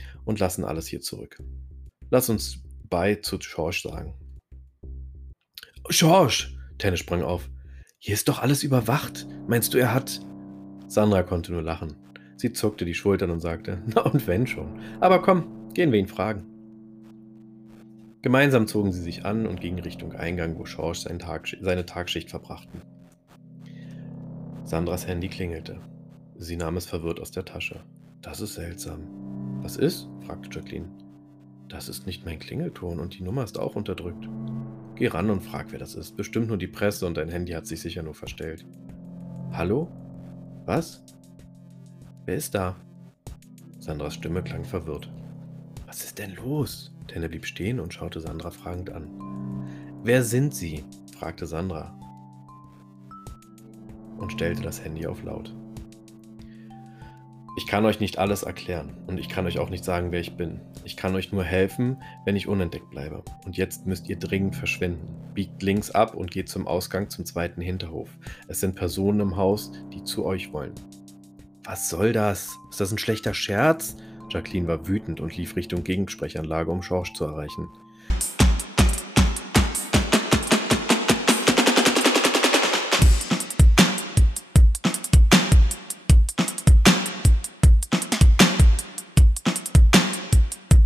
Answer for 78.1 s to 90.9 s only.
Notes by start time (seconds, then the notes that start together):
78.21 open hi-hat
78.40 kick, snare, closed hi-hat
78.60 closed hi-hat
78.79 kick, snare, closed hi-hat
78.89 closed hi-hat
78.93 closed hi-hat
78.98 closed hi-hat
79.17 kick, snare, closed hi-hat
79.37 closed hi-hat
79.56 kick, snare, closed hi-hat
79.75 open hi-hat
79.94 kick, snare, closed hi-hat
80.13 snare, closed hi-hat
80.33 kick, snare, closed hi-hat
80.43 closed hi-hat
80.47 closed hi-hat
80.52 snare, closed hi-hat
80.71 kick, snare, closed hi-hat
80.90 snare, closed hi-hat
81.09 kick, snare, closed hi-hat
81.29 snare, open hi-hat
81.48 kick, snare, closed hi-hat
81.58 snare
81.67 snare, closed hi-hat
81.77 snare
81.86 kick, snare, closed hi-hat
81.97 snare, closed hi-hat
82.01 closed hi-hat
82.06 snare, closed hi-hat
82.16 snare
82.25 kick, snare, closed hi-hat
82.35 snare
82.44 snare, closed hi-hat
82.54 snare
82.63 snare
82.73 snare
82.93 snare
83.02 kick, closed hi-hat, crash
83.21 closed hi-hat
83.31 snare
83.40 closed hi-hat
83.50 closed hi-hat
83.60 kick, closed hi-hat
83.79 snare, closed hi-hat
83.98 closed hi-hat
84.17 kick, closed hi-hat
84.36 closed hi-hat
84.56 kick, closed hi-hat
84.75 closed hi-hat
84.85 snare
84.94 closed hi-hat
85.04 closed hi-hat
85.13 kick, closed hi-hat
85.33 snare, closed hi-hat
85.52 kick, closed hi-hat
85.71 closed hi-hat
85.90 closed hi-hat
86.10 kick, closed hi-hat
86.29 closed hi-hat
86.39 snare
86.48 closed hi-hat
86.58 closed hi-hat
86.67 kick, closed hi-hat
86.87 snare, closed hi-hat
87.06 closed hi-hat
87.25 kick, closed hi-hat
87.44 closed hi-hat
87.63 kick, closed hi-hat
87.83 closed hi-hat
87.93 snare
88.02 closed hi-hat
88.12 snare, closed hi-hat
88.21 kick, closed hi-hat
88.40 snare, closed hi-hat
88.60 kick, closed hi-hat
88.79 closed hi-hat
88.98 closed hi-hat
89.17 kick, closed hi-hat
89.37 closed hi-hat
89.47 snare
89.56 closed hi-hat
89.66 closed hi-hat
89.75 kick, closed hi-hat
89.94 snare, closed hi-hat
90.13 closed hi-hat
90.33 kick, closed hi-hat
90.52 closed hi-hat
90.71 kick, closed hi-hat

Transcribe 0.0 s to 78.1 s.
und lassen alles hier zurück. Lass uns bei zu George sagen. George! Tenne sprang auf. Hier ist doch alles überwacht. Meinst du, er hat. Sandra konnte nur lachen. Sie zuckte die Schultern und sagte: Na und wenn schon. Aber komm, gehen wir ihn fragen. Gemeinsam zogen sie sich an und gingen Richtung Eingang, wo George seine, Tag, seine Tagschicht verbrachten. Sandras Handy klingelte. Sie nahm es verwirrt aus der Tasche. Das ist seltsam. Was ist? fragte Jacqueline. Das ist nicht mein Klingelton und die Nummer ist auch unterdrückt. Geh ran und frag, wer das ist. Bestimmt nur die Presse und dein Handy hat sich sicher nur verstellt. Hallo? Was? Wer ist da? Sandras Stimme klang verwirrt. Was ist denn los? Tenne blieb stehen und schaute Sandra fragend an. Wer sind Sie? fragte Sandra und stellte das Handy auf laut. Ich kann euch nicht alles erklären und ich kann euch auch nicht sagen, wer ich bin. Ich kann euch nur helfen, wenn ich unentdeckt bleibe. Und jetzt müsst ihr dringend verschwinden. Biegt links ab und geht zum Ausgang zum zweiten Hinterhof. Es sind Personen im Haus, die zu euch wollen. Was soll das? Ist das ein schlechter Scherz? Jacqueline war wütend und lief Richtung Gegensprechanlage, um Schorsch zu erreichen.